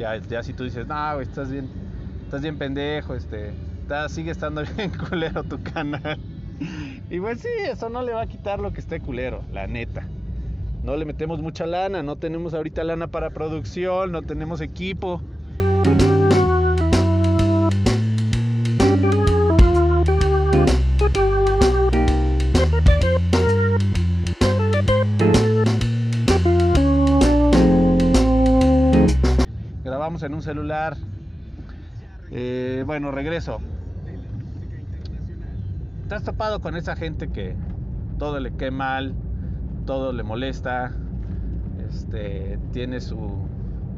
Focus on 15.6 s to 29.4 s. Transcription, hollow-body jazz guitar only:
15.84 16.43 D#3 soft
15.84 16.43 G3 medium
15.84 16.43 C#4 medium
15.84 16.44 F#4 medium
18.81 19.53 C#4 medium
18.81 19.53 D4 medium
20.52 20.66 D3 medium
20.52 20.66 G#3 medium
20.52 20.66 C4 medium
20.52 20.66 F4 medium
21.92 22.51 A#3 medium
21.92 22.51 D#4 medium
21.92 22.52 G4 medium
25.20 25.33 F3 medium
25.20 25.33 A3 medium
25.20 25.33 D#4 medium
25.20 25.34 G#4 medium
27.53 28.12 F3 medium
27.53 28.12 A3 medium
27.53 28.12 D#4 medium
27.53 28.12 G#4 medium
28.93 29.06 F3 medium
28.93 29.06 A3 medium
28.93 29.07 D#4 medium
28.93 29.07 G#4 medium

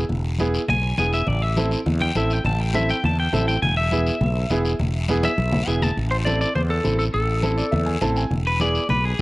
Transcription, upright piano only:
0.40 0.60 B3 medium
0.40 0.60 E4 medium
0.40 0.60 G#4 loud
0.99 1.19 B3 medium
0.99 1.19 E4 medium
0.99 1.19 G#4 medium
1.57 1.77 C4 medium
1.57 1.77 E4 medium
1.57 1.78 A4 medium
2.15 2.36 C4 medium
2.15 2.36 E4 medium
2.15 2.36 A4 medium
2.74 2.94 C4 medium
2.74 2.95 E4 medium
2.74 2.95 A4 medium
3.33 3.53 C4 medium
3.33 3.53 E4 medium
3.33 3.54 A4 medium
3.92 4.12 B3 medium
3.92 4.12 E4 medium
3.92 4.12 G#4 medium
4.50 4.71 B3 medium
4.50 4.71 E4 medium
4.50 4.71 G#4 loud
5.09 5.29 B3 loud
5.09 5.30 E4 medium
5.09 5.30 G#4 loud
5.67 5.88 B3 medium
5.67 5.88 E4 medium
5.67 5.88 G#4 medium
6.26 6.46 C4 medium
6.26 6.47 E4 medium
6.26 6.47 A4 medium
6.84 7.05 C4 medium
6.84 7.05 E4 medium
6.84 7.05 A4 medium
7.43 7.63 C4 medium
7.43 7.63 E4 medium
7.43 7.64 A4 medium
7.57 7.71 D5 medium
7.72 7.85 E5 medium
7.86 8.00 G#5 medium
8.01 8.22 C4 medium
8.01 8.22 E4 medium
8.01 8.22 A4 loud
8.01 8.15 A5 medium
8.17 8.31 G#5 medium
8.61 8.81 B3 medium
8.61 8.81 E4 medium
8.61 8.81 G#4 medium

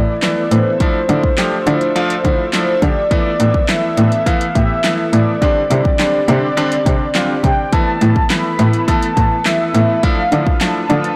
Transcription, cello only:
0.51 0.59 A2 medium
1.09 1.17 D3 loud
1.67 1.75 D3 loud
2.25 2.33 D3 medium
2.82 2.90 D3 medium
3.40 3.48 A2 loud
3.98 4.06 A2 loud
4.55 4.63 A2 medium
5.13 5.21 A2 medium
5.71 5.79 C3 loud
6.28 6.36 C3 loud
6.86 6.94 C3 medium
7.44 7.52 C3 medium
8.01 8.09 A2 loud
8.59 8.67 A2 loud
9.17 9.25 A2 medium
9.74 9.82 A2 medium
10.32 10.40 D3 loud
10.90 10.98 D3 loud

